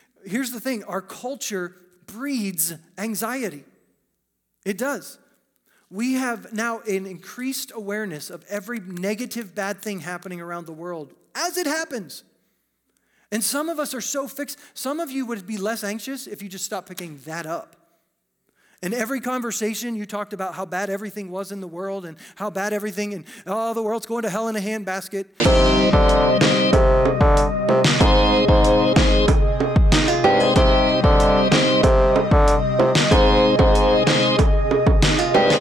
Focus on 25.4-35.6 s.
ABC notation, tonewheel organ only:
X:1
M:4/4
L:1/16
Q:1/4=94
K:Cm
V:1 name="Tonewheel organ"
[G,CEc]3 [G,Cce]3 [G,CEc]2 z8 | [A,CEc]3 [A,CEc]3 [A,CEc]2 z6 [A,CEc]2 | [G,CEc]3 [G,Cce]3 [G,CEc]2 z8 | [A,CEc]3 [A,CEc]3 [A,CEc]2 z6 [A,CEc]2 |]